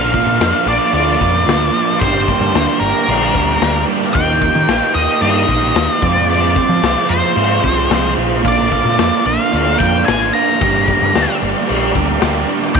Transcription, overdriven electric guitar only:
Already playing: A#2 F3 A#3 D4 F4
0.14 A#2 F3 A#3 D4 F4
0.39 A#2 F3 A#3 D4 F4
0.66 A#2 F3 A#3 D4 F4
0.93 A#2 F3 A#3 D4 F4
1.20 A#2 F3 A#3 D4 F4
1.47 A#2 F3 A#3 D4 F4
1.73 A#2 F3 A#3 D4 F4
2.01 G2 D3 G3 A#3 D4 G4
2.29 G2 D3 G3 A#3 D4 G4
2.54 G2 D3 G3 A#3 D4 G4
2.80 G2 D3 G3 A#3 D4 G4
3.06 G2 D3 G3 A#3 D4 G4
3.34 G2 D3 G3 A#3 D4 G4
3.61 G2 D3 G3 A#3 D4 G4
3.87 G2 D3 G3 A#3 D4 G4
4.14 D#3 A#3 D#4 G4
4.41 D#3 A#3 D#4 G4
4.68 D#3 A#3 D#4 G4
4.94 D#3 A#3 D#4 G4
5.21 D#3 A#3 D#4 G4
5.47 D#3 A#3 D#4 G4
5.74 D#3 A#3 D#4 G4
6.01 F2 C3 F3 G#3 C4 F4
6.27 F2 C3 F3 G#3 C4 F4
6.55 F2 C3 F3 G#3 C4 F4
6.82 F2 C3 F3 G#3 C4 F4
7.08 F2 C3 F3 G#3 C4 F4
7.34 F2 C3 F3 G#3 C4 F4
7.62 F2 C3 F3 G#3 C4 F4
7.89 F2 C3 F3 G#3 C4 F4
8.17 F2 C3 F3 G#3 C4 F4
8.43 A#2 D3 A#3 D4 F4
8.70 A#2 D3 A#3 D4 F4
8.96 A#2 D3 A#3 D4 F4
9.24 A#2 D3 A#3 D4 F4
9.52 A#2 D3 A#3 D4 F4
9.78 A#2 D3 A#3 D4 F4
10.06 A#2 D3 A#3 D4 F4
10.34 A#2 D3 A#3 D4 F4
10.60 G2 D3 G3 A#3 D4 G4
10.86 G2 D3 G3 A#3 D4 G4
11.12 G2 D3 G3 A#3 D4 G4
11.41 G2 D3 G3 A#3 D4 G4
11.68 G2 D3 G3 A#3 D4 G4
11.94 G2 D3 G3 A#3 D4 G4
12.20 G2 D3 G3 A#3 D4 G4
12.47 G2 D3 G3 A#3 D4 G4
12.74 D#3 A#3 D#4 G4

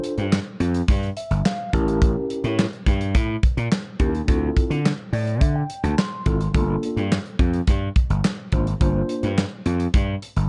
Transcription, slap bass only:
0.18 G2
0.60 F2
0.88 G2
1.31 G1
1.73 A1
2.44 A2
2.86 G2
3.15 A2
3.57 A#2
4.00 D#2
4.28 D2
4.70 D3
5.13 A2
5.41 D3
5.83 D2
6.26 G#1
6.54 G1
6.97 G2
7.39 F2
7.67 G2
8.10 G1
8.52 G#1
8.81 G1
9.23 G2
9.66 F2
9.94 G2
10.36 G1

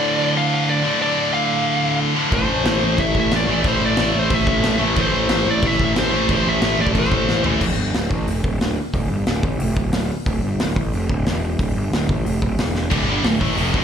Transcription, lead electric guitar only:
Already playing: D5
0.37 F5
0.54 F5
0.70 D5
1.02 D5
1.34 F5
2.34 C5
3.00 E5
3.20 E5
3.36 D5
3.68 C5
3.86 D5
4.19 C5
4.35 E5
5.01 C5
5.50 D5
5.67 E5
5.84 E5
5.99 C5
6.35 C5
6.49 E5
6.81 D5
6.99 C5

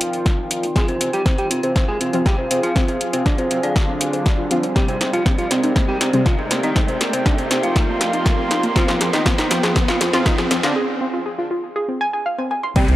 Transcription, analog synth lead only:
Already playing: F4
0.76 G#4
0.88 C4
1.01 C4
1.13 G4
1.26 C4
1.38 G4
1.51 C4
1.63 C4
1.76 C4
1.88 G#4
2.01 C4
2.13 C4
2.26 G4
2.38 C4
2.51 C4
2.63 F4
2.76 C4
2.88 C4
3.13 C4
3.26 D4
3.38 C4
3.51 C4
3.63 D4
4.76 G4
4.88 C4
5.01 C4
5.13 F4
5.26 C4
5.38 F4
5.51 C4
5.63 C4
5.76 C4
5.88 G4
6.01 C4
6.13 C4
6.26 F4
6.38 C4
6.51 C4
6.63 D#4
6.76 C4
6.88 C4
7.13 C4
7.26 D4
7.38 C4
7.51 C4
7.63 F4
8.76 F4
8.88 F3
9.01 F3
9.13 D#4
9.26 F3
9.38 D#4
9.51 F3
9.63 F3
9.76 F3
9.88 F4
10.01 F3
10.14 F3
10.26 D#4
10.38 F3
10.51 F3
10.63 D4
12.76 G4
12.89 C4

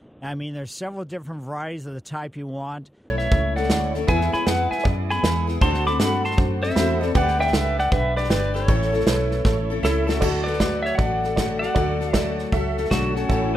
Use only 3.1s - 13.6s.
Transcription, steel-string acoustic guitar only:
Already playing: A3 C#4 E4 A4
3.56 A3 C#4 E4 A4
3.71 A3 C#4 E4 A4
3.95 A3 C#4 E4 A4
4.08 E3 G#3 B3 E4 G#4
4.32 B3 E4 G#4
4.46 G#3 B3 E4 G#4
5.10 B3 E4 G#4
5.24 G#3 B3 E4 G#4
5.47 B3 E4 G#4
5.62 D3 A3 C4 F#4 A4
5.85 C4 F#4 A4
6.00 A3 C4 F#4 A4
6.62 C4 F#4 A4
6.76 A3 C4 F#4 A4
7.01 C4 F#4 A4
7.15 G3 D4 G4 B4
7.39 D4 G4 B4
7.54 G3 D4 G4 B4
8.17 D4 G4 B4
8.30 G3 D4 G4 B4
8.54 D4 G4 B4
8.68 A2 E3 A3 C#4 E4 A4
8.92 A3 C#4 E4 A4
9.06 A3 C#4 E4 A4
9.70 A3 C#4 E4 A4
9.83 A3 C#4 E4 A4
10.07 A3 C#4 E4 A4
10.21 D3 F#3 A3 F#4 A4
10.46 A3 F#4 A4
10.60 D3 F#3 A3 F#4 A4
11.00 F#3 A3 F#4 A4
11.24 A3 F#4 A4
11.39 D3 F#3 A3 F#4 A4
11.63 A3 F#4 A4
11.76 D3 F#3 A3 F#4 A4
12.01 A3 F#4 A4
12.15 D3 F#3 A3 F#4 A4
12.53 F#3 A3 F#4 A4
12.79 A3 F#4 A4
12.92 D3 F#3 A3 F#4 A4
13.17 A3 F#4 A4
13.31 A2 E3 A3 C#4 E4 A4

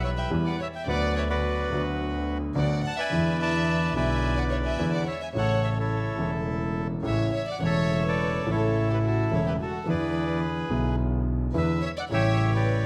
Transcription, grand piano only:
Already playing: B1 B2 E3 G3 B3 G4
0.30 E2 E3 G3 B3 G4
0.86 D2 D3 F#3 B3
0.90 F#4
1.71 D2 D3 F#3 B3 F#4
2.55 D2 D3 F#3 B3 F#4
3.10 E2 D3 E3 G#3 B3
3.14 E4
3.93 B1 B2 D3 G#3 B3 E4
4.79 E2 D3 E3 G#3 B3 E4
5.33 A1 A2 C#3 E3 A3
5.37 E4
6.16 E1 E2 C#3 E3 A3
6.20 E4
7.03 A1 A2 C#3 E3 A3 E4
7.59 E1 E2 C#3 E3 A3 E4
8.44 A1 A2 C#3 E3 A3 E4
9.31 E1 E2 C#3 E3 A3 E4
9.85 E2 D3 E3 G#3 B3 E4
10.68 B1 B2 D3 G#3 B3
10.73 E4
11.54 E2 D3 E3 G#3 B3 E4
12.09 A1 A2 C#3 G3 A3
12.13 E4

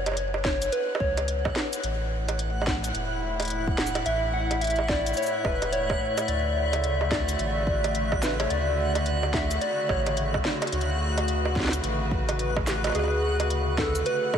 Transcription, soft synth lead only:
Already playing: C#5
0.45 C#5
0.72 B4
1.00 C#5
4.06 E5
4.34 F#5
4.61 E5
4.89 D5
5.17 C#5
5.45 B4
5.72 C#5
6.28 D5
7.11 D5
8.22 B4
8.40 C#5
8.50 D5
9.34 E5
9.61 D5
9.89 C#5
12.95 G#4
13.79 A4
14.06 B4
14.34 A4

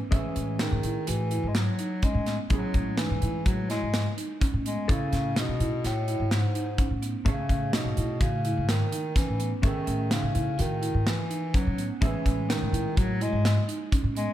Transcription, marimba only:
0.11 C#4
0.35 C#4
0.59 D#4
0.84 E4
1.07 F#4
1.32 E4
1.79 D#4
2.03 C#4
2.27 B3
2.50 C#4
2.74 C#4
2.98 D#4
3.23 E4
3.46 F#4
3.69 E4
4.17 D#4
4.41 C#4
4.65 B3
4.89 C#4
5.12 C#4
5.36 D#4
5.60 E4
5.84 F#4
6.07 E4
6.55 D#4
6.78 C#4
7.02 B3
7.26 C#4
7.49 C#4
7.73 D#4
7.97 E4
8.21 F#4
8.45 E4
8.92 D#4
9.15 C#4
9.39 B3
9.63 C#4
9.86 C#4
10.11 D#4
10.34 E4
10.58 F#4
10.82 E4
11.30 D#4
11.54 C#4
11.78 B3
12.01 C#4
12.25 C#4
12.49 D#4
12.72 E4
12.97 F#4
13.20 E4
13.68 D#4
13.92 C#4
14.15 B3

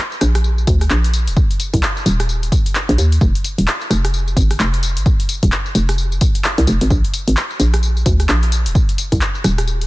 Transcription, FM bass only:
0.21 A#1
0.67 D2
0.90 A#1
1.27 D#1
1.74 C2
2.06 D#1
2.89 A#1
2.98 D#2
3.21 F1
3.58 D#1
3.90 F1
4.37 G#1
4.60 F1
4.97 G#1
5.43 D#1
5.75 F1
6.58 C2
6.67 F1
6.81 G#1
6.90 A#1
7.28 G#1
7.60 A#1
8.06 D2
8.29 A#1
8.66 D#1
9.12 C2
9.44 D#1

